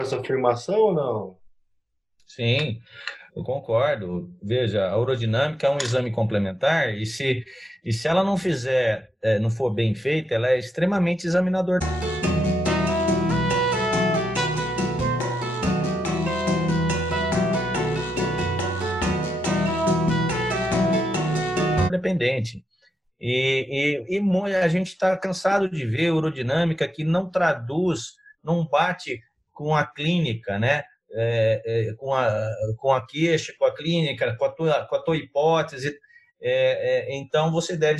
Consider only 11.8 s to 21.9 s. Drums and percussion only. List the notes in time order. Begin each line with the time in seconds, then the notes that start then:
11.80 high bongo, high conga, long guiro, maracas
12.02 high bongo, high conga
12.23 high bongo, low bongo, high conga, short guiro, claves, maracas
12.44 high conga, short guiro, maracas
12.65 high bongo, high conga, long guiro, maracas
12.87 high conga, claves, maracas
13.08 high bongo, high conga, short guiro, maracas
13.29 high bongo, high conga, short guiro, maracas
13.50 high bongo, high conga, low conga, long guiro, claves, maracas
13.72 high bongo, high conga, low conga, maracas
13.93 high bongo, low bongo, high conga, short guiro, maracas
14.14 high bongo, high conga, short guiro, maracas
14.35 high bongo, high conga, long guiro, claves, maracas
14.57 high conga, maracas
14.78 high bongo, high conga, short guiro, claves, maracas
14.99 high bongo, short guiro, maracas
15.20 high bongo, high conga, long guiro, maracas
15.42 high bongo, high conga
15.63 high bongo, low bongo, high conga, short guiro, claves, maracas
15.84 high conga, short guiro, maracas
16.05 high bongo, high conga, long guiro, maracas
16.26 high conga, claves
16.47 high bongo, high conga, short guiro, maracas
16.68 high bongo, high conga, short guiro, maracas
16.89 high bongo, high conga, low conga, long guiro, claves, maracas
17.11 high bongo, high conga, low conga
17.32 high bongo, low bongo, high conga, short guiro, maracas
17.53 high bongo, high conga, short guiro, maracas
17.74 high bongo, high conga, long guiro, claves, maracas
17.96 high conga
18.17 high bongo, high conga, short guiro, claves, maracas
18.38 high bongo, high conga, short guiro, maracas
18.59 high bongo, high conga, long guiro, maracas
18.80 high bongo, high conga
19.02 high bongo, low bongo, high conga, short guiro, claves, maracas
19.23 short guiro, maracas
19.44 high bongo, high conga, long guiro, maracas
19.66 high conga, claves
19.87 high bongo, high conga, short guiro, maracas
20.08 high bongo, high conga, short guiro, maracas
20.29 high bongo, high conga, low conga, long guiro, claves, maracas
20.50 high bongo, high conga, maracas
20.72 high bongo, low bongo, high conga, short guiro, maracas
20.93 high bongo, high conga, short guiro, maracas
21.14 high bongo, long guiro, claves, maracas
21.36 high conga, maracas
21.57 high bongo, high conga, short guiro, claves, maracas
21.78 high bongo, high conga, short guiro, maracas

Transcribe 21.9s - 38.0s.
dependente. E, e, e a gente está cansado de ver urodinâmica que não traduz, não bate com a clínica, né? É, é, com, a, com a queixa, com a clínica, com a tua, com a tua hipótese. É, é, então, você deve